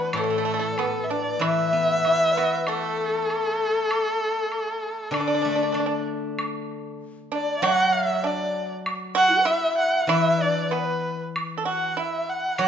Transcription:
0.00 0.78 E3 medium
0.00 0.13 B3 medium
0.00 0.13 B4 medium
0.00 0.15 B4 medium
0.13 2.04 A2 medium
0.13 0.49 A4 medium
0.13 high woodblock medium
0.17 0.23 A3 medium
0.17 1.05 A4 medium
0.24 0.29 A3 soft
0.30 0.37 A3 medium
0.38 0.44 A3 medium
0.45 0.52 A3 medium
0.54 0.58 A3 soft
0.59 0.66 A3 medium
0.72 0.78 D5 soft
0.77 1.08 B3 medium
0.77 1.43 B4 medium
0.77 high woodblock soft
0.77 low woodblock soft
1.04 1.11 E5 medium
1.10 1.39 D4 medium
1.10 1.44 D5 medium
1.39 3.28 E3 medium
1.39 2.32 E4 medium
1.39 2.32 E5 medium
1.39 2.69 E5 loud
1.39 high woodblock medium
1.73 2.98 B3 soft
2.05 3.30 E4 soft
2.05 high woodblock soft
2.31 2.70 B4 medium
2.31 2.34 D5 medium
2.37 2.66 B3 medium
2.37 3.61 F#4 soft
2.67 5.09 A3 medium
2.67 5.13 A4 medium
2.67 4.87 A4 medium
2.67 high woodblock medium
3.30 high woodblock soft
3.91 high woodblock medium
4.52 high woodblock soft
5.11 7.00 D3 medium
5.11 5.19 D4 medium
5.11 6.03 D5 medium
5.11 high woodblock medium
5.20 5.26 D4 soft
5.27 5.33 D4 soft
5.35 5.41 D4 soft
5.42 6.70 A3 soft
5.42 5.48 D4 soft
5.49 5.54 D4 soft
5.56 5.62 D4 soft
5.63 5.70 D4 soft
5.72 5.79 D4 soft
5.72 7.01 D4 soft
5.72 high woodblock soft
5.80 5.85 D4 soft
5.86 5.93 D4 soft
6.39 high woodblock medium
7.32 7.61 D4 medium
7.32 7.64 D5 medium
7.62 9.47 F#3 medium
7.62 8.21 F#4 medium
7.62 7.92 F#5 medium
7.62 7.94 F#5 loud
7.62 high woodblock medium
7.93 8.28 E5 medium
7.93 8.25 E5 medium
8.23 8.67 D4 medium
8.23 8.70 D5 medium
8.23 8.72 D5 medium
8.86 high woodblock medium
9.15 9.45 F#4 loud
9.15 9.29 F#5 medium
9.15 9.47 F#5 loud
9.29 9.34 E4 soft
9.35 9.37 F#4 soft
9.35 9.39 A4 soft
9.40 9.43 B4 medium
9.44 10.04 E4 medium
9.44 9.48 D5 medium
9.44 9.78 E5 loud
9.44 10.07 E5 medium
9.78 10.00 F#5 loud
10.00 10.11 F#5 medium
10.07 11.97 E3 medium
10.07 10.47 E4 medium
10.07 10.31 E5 medium
10.07 10.43 E5 loud
10.07 high woodblock medium
10.31 10.39 E5 medium
10.38 10.68 D5 medium
10.38 10.74 D5 medium
10.47 10.68 D4 medium
10.69 11.15 B3 medium
10.69 10.81 B4 medium
10.69 low woodblock soft
10.73 11.20 B4 medium
10.80 10.87 D5 medium
10.85 11.19 B4 medium
11.36 high woodblock medium
11.57 11.65 A4 medium
11.65 11.95 F#4 medium
11.65 11.95 F#5 medium
11.65 11.99 F#5 medium
11.97 12.55 E4 medium
11.97 12.31 E5 medium
12.29 12.58 F#5 medium
12.58 12.68 F#3 medium
12.58 12.68 F#4 medium
12.58 12.68 F#5 loud
12.58 12.68 F#5 medium
12.58 high woodblock medium

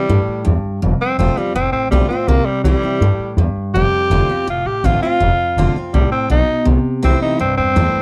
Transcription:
0.00 0.44 G3 loud
0.09 0.21 G2 medium
0.09 0.44 A2 medium
0.28 muted upright bass stroke medium
0.45 0.58 E2 medium
0.45 0.80 G2 medium
0.65 muted upright bass stroke medium
0.82 0.94 F1 loud
0.82 1.52 F2 medium
1.01 1.18 C4 loud
1.01 muted upright bass stroke medium
1.18 1.30 F1 medium
1.18 1.36 D3 medium
1.18 1.37 A3 medium
1.18 1.39 C4 medium
1.18 1.37 C4 medium
1.18 1.36 F4 loud
1.37 1.55 G3 medium
1.37 1.55 C4 soft
1.37 1.55 F4 medium
1.37 muted upright bass stroke medium
1.55 1.67 F1 loud
1.55 2.25 A2 loud
1.55 1.72 C4 loud
1.72 1.85 A1 medium
1.72 1.90 C4 medium
1.91 2.03 B1 medium
1.91 2.10 D3 medium
1.91 2.08 G3 medium
1.91 2.09 A3 medium
1.91 2.10 C4 loud
1.91 2.09 F4 loud
2.09 2.29 C4 medium
2.09 2.28 F4 medium
2.09 muted upright bass stroke medium
2.28 2.40 C2 loud
2.28 2.98 C3 medium
2.28 2.47 A#3 loud
2.45 2.63 G3 loud
2.45 muted upright bass stroke medium
2.64 2.76 C2 medium
2.64 2.83 E3 loud
2.64 3.35 G3 loud
2.64 2.83 A3 medium
2.64 2.83 C4 medium
2.64 2.82 E4 medium
2.82 3.01 C4 medium
2.82 3.01 E4 medium
2.82 muted upright bass stroke medium
3.01 3.13 G2 medium
3.01 3.37 A2 loud
3.19 muted upright bass stroke medium
3.37 3.49 E2 medium
3.37 3.73 G2 medium
3.56 muted upright bass stroke medium
3.74 3.86 F1 loud
3.74 4.45 F2 medium
3.74 4.45 G4 loud
3.92 muted upright bass stroke medium
4.10 4.22 F1 medium
4.10 4.29 D3 medium
4.10 4.29 A3 medium
4.10 4.29 C4 loud
4.10 4.28 F4 medium
4.29 4.48 C4 soft
4.29 4.47 F4 medium
4.29 muted upright bass stroke medium
4.47 4.59 F1 loud
4.47 5.17 A2 medium
4.47 4.68 F4 medium
4.65 4.77 A1 medium
4.65 4.87 G4 medium
4.84 4.96 A1 medium
4.84 5.02 D3 medium
4.84 5.02 A3 medium
4.84 5.02 C4 loud
4.84 5.02 F4 loud
5.02 5.21 C4 medium
5.02 5.73 F4 loud
5.02 5.20 F4 medium
5.02 muted upright bass stroke medium
5.20 5.32 F1 loud
5.20 5.90 F2 medium
5.38 muted upright bass stroke medium
5.56 5.68 F1 medium
5.56 5.75 D3 medium
5.56 5.75 A3 medium
5.56 5.76 C4 medium
5.56 5.75 F4 medium
5.75 5.94 C4 soft
5.75 5.93 F4 medium
5.75 muted upright bass stroke medium
5.93 6.06 C2 medium
5.93 6.29 A2 medium
5.93 6.11 G3 medium
6.12 6.30 C4 medium
6.12 muted upright bass stroke medium
6.30 6.42 B1 medium
6.30 6.65 B2 medium
6.30 6.66 D#4 loud
6.48 muted upright bass stroke medium
6.65 6.78 C2 loud
6.65 7.36 C3 medium
6.85 muted upright bass stroke medium
7.03 7.15 C2 medium
7.03 7.38 E3 medium
7.03 7.38 A3 medium
7.03 7.38 C4 loud
7.03 7.22 C4 medium
7.03 7.39 E4 loud
7.22 7.40 D#4 medium
7.22 muted upright bass stroke medium
7.39 7.52 C2 medium
7.39 8.01 G2 loud
7.39 7.57 C4 loud
7.58 7.70 E2 loud
7.58 8.01 C4 loud
7.76 7.88 E2 medium
7.76 8.01 E3 medium
7.76 8.01 A3 medium
7.76 8.01 C4 loud
7.76 8.01 E4 loud
7.95 muted upright bass stroke medium

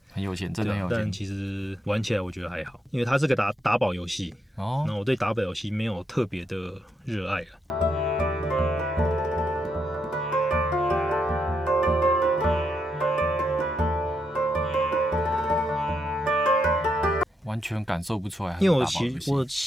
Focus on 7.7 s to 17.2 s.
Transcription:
7.70 8.98 D2 medium
7.70 9.54 A2 medium
7.70 7.85 D3 medium
7.70 10.71 E4 medium
7.70 9.99 G4 medium
7.70 8.98 A4 medium
7.70 7.83 B4 medium
7.80 10.11 E5 medium
7.80 tabla tin medium
7.80 tabla ge medium
7.85 8.42 D3 medium
8.19 8.42 D5 medium
8.19 tabla na medium
8.19 tabla ge medium
8.39 10.11 D3 medium
8.39 10.50 D5 medium
8.39 tabla ge medium
8.50 8.85 C5 medium
8.59 tabla na medium
8.59 tabla ge medium
8.78 10.12 B4 medium
8.78 tabla te medium
8.97 11.24 D2 medium
8.97 9.05 A4 medium
8.97 tabla tin medium
8.97 tabla ge medium
9.05 9.10 A4 medium
9.11 9.18 A4 medium
9.18 9.24 A4 medium
9.25 9.31 A4 medium
9.31 9.38 A4 medium
9.36 9.47 A4 medium
9.36 tabla tin medium
9.36 tabla ge medium
9.47 11.11 A4 medium
9.55 11.79 A2 medium
9.55 tabla na medium
9.65 tabla ke medium
9.75 tabla tin medium
9.75 tabla ge medium
9.94 tabla na medium
10.04 tabla ke medium
10.11 10.68 D3 medium
10.11 10.38 B4 medium
10.11 tabla na medium
10.32 11.66 C5 medium
10.51 11.82 D5 medium
10.51 tabla na medium
10.51 tabla ge medium
10.68 12.35 D3 medium
10.68 14.06 F4 medium
10.90 14.04 G4 medium
10.90 tabla tin medium
10.90 tabla ge medium
11.09 12.40 A4 medium
11.09 tabla na medium
11.24 13.47 D2 medium
11.29 tabla na medium
11.29 tabla ge medium
11.48 tabla ge medium
11.66 12.02 C5 medium
11.66 tabla na medium
11.79 14.02 A2 medium
11.79 13.17 D5 medium
11.87 tabla tin medium
11.87 tabla ge medium
12.02 12.28 C5 medium
12.02 tabla te medium
12.22 12.37 B4 medium
12.22 tabla te medium
12.35 12.92 D3 medium
12.35 13.06 B4 medium
12.41 13.79 A4 medium
12.41 tabla na medium
12.41 tabla ge medium
12.92 14.58 D3 medium
13.00 13.39 C5 medium
13.00 tabla na medium
13.18 14.55 D5 medium
13.18 tabla tin medium
13.18 tabla ge medium
13.39 13.66 C5 medium
13.39 tabla te medium
13.47 16.76 D2 medium
13.59 14.41 B4 medium
13.59 tabla te medium
13.79 15.12 A4 medium
13.79 tabla na medium
13.79 tabla ge medium
14.03 15.12 A2 medium
14.35 14.73 C5 medium
14.35 tabla na medium
14.55 15.67 D3 medium
14.55 16.26 D5 medium
14.55 tabla tin medium
14.55 tabla ge medium
14.74 14.98 C5 medium
14.74 tabla te medium
14.92 16.52 B4 medium
14.92 tabla te medium
15.12 17.23 A2 medium
15.12 15.17 A4 medium
15.12 tabla tin loud
15.12 tabla ge medium
15.18 15.25 A4 medium
15.25 15.32 A4 medium
15.32 15.38 A4 medium
15.38 15.43 A4 medium
15.44 15.49 A4 medium
15.50 15.57 A4 medium
15.50 tabla tin medium
15.50 tabla ge medium
15.58 16.84 A4 medium
15.67 16.22 D3 medium
15.67 tabla na medium
15.88 tabla tin medium
15.88 tabla ge medium
16.22 17.23 D3 medium
16.22 tabla na medium
16.27 17.23 D5 loud
16.46 16.70 C5 loud
16.64 17.23 B4 loud
16.64 tabla na medium
16.64 tabla ge medium
16.77 17.23 D2 medium
16.84 17.23 A4 loud
17.03 17.23 G4 loud
17.03 tabla tin medium
17.03 tabla ge medium

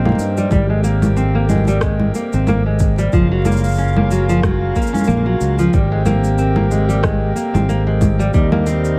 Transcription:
0.00 0.13 A#1 medium
0.00 0.49 D#3 medium
0.00 8.98 A#3 medium
0.00 0.49 C4 medium
0.00 3.09 G4 medium
0.05 0.36 A#3 medium
0.05 low conga medium
0.09 low conga medium
0.12 low conga soft
0.15 0.45 G2 medium
0.15 low conga soft
0.15 cabasa medium
0.37 0.50 G3 medium
0.37 cabasa soft
0.51 2.10 G#1 medium
0.51 3.11 C3 medium
0.51 0.68 G3 medium
0.51 kick loud
0.51 low conga medium
0.51 cabasa soft
0.70 0.83 G#3 medium
0.84 1.15 A#3 medium
0.84 cabasa medium
1.02 low conga medium
1.02 cabasa soft
1.17 1.33 C4 medium
1.17 cabasa soft
1.35 1.48 A#3 medium
1.49 1.66 G#3 medium
1.49 low conga medium
1.49 cabasa medium
1.52 low conga soft
1.56 low conga soft
1.58 low conga soft
1.60 low conga soft
1.64 1.81 G3 medium
1.64 low conga soft
1.64 cabasa soft
1.81 2.13 G#3 medium
1.81 kick loud
1.81 cross-stick medium
1.81 cabasa soft
2.00 low conga medium
2.15 2.31 A#3 medium
2.15 cabasa medium
2.33 3.08 G#1 medium
2.33 2.46 C4 medium
2.33 cabasa soft
2.47 2.64 A#3 medium
2.47 low conga medium
2.47 cabasa soft
2.66 2.97 G#3 medium
2.79 kick medium
2.79 cabasa medium
2.98 3.11 G3 medium
2.98 cabasa soft
3.12 4.71 F#1 medium
3.12 5.71 C#3 medium
3.12 3.29 F3 medium
3.12 5.71 F4 medium
3.12 kick loud
3.12 cabasa soft
3.31 3.44 F#3 medium
3.45 3.77 A#3 medium
3.45 low conga medium
3.45 cabasa medium
3.52 cabasa medium
3.57 cabasa soft
3.64 cabasa soft
3.68 cabasa soft
3.72 cabasa soft
3.74 cabasa soft
3.78 3.94 C#4 medium
3.78 cabasa soft
3.88 cabasa soft
3.92 cabasa soft
3.96 4.10 A#3 medium
3.96 low conga medium
4.11 4.27 F#3 medium
4.11 cabasa medium
4.29 4.42 F3 medium
4.29 cabasa soft
4.43 4.75 F#3 medium
4.43 kick loud
4.43 cross-stick medium
4.43 low conga medium
4.43 cabasa soft
4.76 4.92 A#3 medium
4.76 kick soft
4.76 cabasa soft
4.82 cabasa soft
4.87 cabasa soft
4.93 5.06 C#4 medium
4.93 low conga medium
4.93 cabasa medium
4.98 low conga medium
4.98 cabasa medium
5.04 5.24 A#3 medium
5.04 cabasa medium
5.08 5.34 A#1 medium
5.08 low conga soft
5.08 cabasa soft
5.17 low conga soft
5.26 5.57 F#3 medium
5.41 5.67 C#2 medium
5.41 cabasa medium
5.59 5.72 F3 medium
5.59 cabasa soft
5.72 7.31 G#1 medium
5.72 8.98 C3 medium
5.72 5.90 G3 medium
5.72 8.31 G4 medium
5.72 kick loud
5.72 cabasa soft
5.92 6.05 G#3 medium
6.06 6.37 A#3 medium
6.06 low conga medium
6.06 cabasa medium
6.24 cabasa soft
6.38 6.55 C4 medium
6.38 cabasa soft
6.56 6.69 A#3 medium
6.56 low conga medium
6.71 6.88 G#3 medium
6.71 cabasa medium
6.89 7.02 G3 medium
6.89 cabasa soft
7.03 7.35 G#3 medium
7.03 kick loud
7.03 cross-stick medium
7.03 low conga medium
7.03 cabasa soft
7.35 7.52 A#3 medium
7.35 cabasa medium
7.54 8.29 G#1 medium
7.54 7.67 C4 medium
7.54 low conga medium
7.54 cabasa soft
7.69 7.85 A#3 medium
7.69 cabasa soft
7.87 8.18 G#3 medium
8.01 kick medium
8.01 low conga medium
8.01 cabasa medium
8.19 8.33 G3 medium
8.19 cabasa soft
8.34 8.98 D#2 medium
8.34 8.51 G3 medium
8.34 8.98 G3 medium
8.34 8.98 D#4 medium
8.34 kick loud
8.34 cabasa soft
8.52 8.65 A#3 medium
8.52 low conga medium
8.66 8.98 C4 medium
8.66 cabasa medium
8.85 cabasa soft

